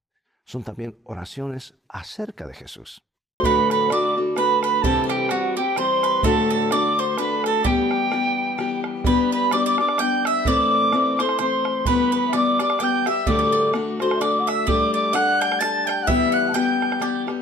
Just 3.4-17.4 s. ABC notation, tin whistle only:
X:1
M:3/4
L:1/16
Q:"Swing" 1/4=128
K:Em
V:1 name="Tin whistle"
b2 b2 d'2 z2 b2 b2 | a3/2 a/2 g2 f2 g2 c'4 | a2 a2 d'2 c'2 b2 a2 | g8- g2 z2 |
[K:G] b2 b2 d'/2 d'/2 d' d'2 g'2 e'2 | d'4- d'3/2 d'/2 c'2 c'4 | b2 b2 d'2 d'2 g'2 e'2 | d'3- d'/2 z2 z/2 c'2 d'2 e'2 |
d'2 d'2 f'2 g'2 a'2 g'3/2 f'/2 | e'2 f'2 g'6 z2 |]